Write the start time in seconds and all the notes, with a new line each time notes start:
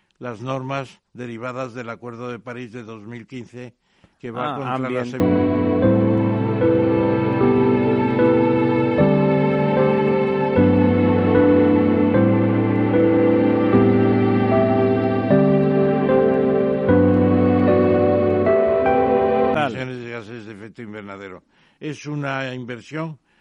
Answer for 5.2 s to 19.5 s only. Already playing: G2 B2 F#3 A3 B3 D4 E4 F#4 B4
5.82 A2 C3 G3 C4 E4 A4 C5
6.61 E4 B4
7.41 B3 G4
8.19 E4 B4
8.98 D3 G3 A3 C4 G4 D5
9.77 G4 C5
10.56 G2 E3 F#3 B3 D4 F#4 B4
11.35 D4 B4
12.14 A2 C3 G3 C4 E4 G4 C5
12.94 E4 B4
13.73 A2 G3 B3 C4 G4
14.52 G4 E5
15.30 D3 G3 A3 C4 G4 D5
16.09 G4 C5
16.87 G2 E3 F#3 A3 B3 D4 F#4 B4
17.68 F#4 D5
18.46 C4 G4 B4 E5
18.86 B4 G5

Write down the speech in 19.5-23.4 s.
las emisiones de gases de efecto invernadero. Es una inversión